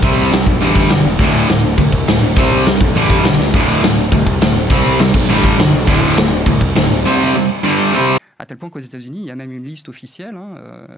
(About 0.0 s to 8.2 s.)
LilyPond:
<<
  \new Staff \with { instrumentName = "Distorted electric guitar" } { \clef bass \time 4/4 \key g \major \tempo 4 = 205 <c g c'>4 <c g>8 r8 <g, d g>4 <g, d>8 r8 | <d, a, d>4 <d, a,>8 r8 <d, a,>8 r8 <d, a,>8 r8 | <c g c'>4 <c g>8 r8 <g, d g>4 <g, d>8 r8 | <d, a, d>4 <d, a,>8 r8 <d, a,>8 r8 <d, a,>8 r8 |
<c g c'>4 <c g>8 r8 <g, d g>4 <g, d>8 r8 | <d, a, d>4 <d, a,>8 r8 <d, a,>8 r8 <d, a,>8 r8 | <c g c'>4 <c g>8 r8 <g, d g>4 <c g c'>4 | }
  \new Staff \with { instrumentName = "Distorted electric guitar" } { \clef bass \time 4/4 \key g \major <c g c'>4 <c g>8 r8 <g, d g>4 <g, d>8 r8 | <d, a, d>4 <d, a,>8 r8 <d, a,>8 r8 <d, a,>8 r8 | <c g c'>4 <c g>8 r8 <g, d g>4 <g, d>8 r8 | <d, a, d>4 <d, a,>8 r8 <d, a,>8 r8 <d, a,>8 r8 |
<c g c'>4 <c g>8 r8 <g, d g>4 <g, d>8 r8 | <d, a, d>4 <d, a,>8 r8 <d, a,>8 r8 <d, a,>8 r8 | <c g c'>4 <c g>8 r8 <g, d g>4 <c g c'>4 | }
  \new Staff \with { instrumentName = "Picked electric bass" } { \clef bass \time 4/4 \key g \major c,8 c,8 c,8 b,,8 a,,4 b,,8 e,,8 | d,,8 d,,8 d,,4 c,4 d,,8 d,,8 | c,8 c,8 c,8 b,,8 a,,4 b,,8 cis,8 | d,,8 d,,8 d,,4 c,4 d,,8 d,,8 |
c,8 c,8 c,8 b,,8 a,,4 b,,8 b,,8 | d,,8 d,,8 d,,4 c,4 d,,8 d,,8 | r1 | }
  \new DrumStaff \with { instrumentName = "Drums" } \drummode { \time 4/4 <cymc bd>4 <cymc sn>8 bd8 cymc8 bd8 <cymc sn>4 | <cymc bd>4 <cymc sn>4 <cymc bd>8 bd8 <cymc sn>4 | <cymc bd>4 <cymc sn>8 bd8 cymc8 bd8 <cymc sn>8 sn8 | <cymc bd>4 <cymc sn>4 <cymc bd>8 bd8 <cymc sn>4 |
<cymc bd>4 <cymc sn>8 <cymc bd>8 cymc8 bd8 <cymc sn>4 | <cymc bd>4 <cymc sn>4 <cymc bd>8 bd8 <cymc sn>4 | r4 r4 r4 r4 | }
>>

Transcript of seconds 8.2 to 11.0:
À tel point qu'aux États-Unis, il y a même une liste officielle hein,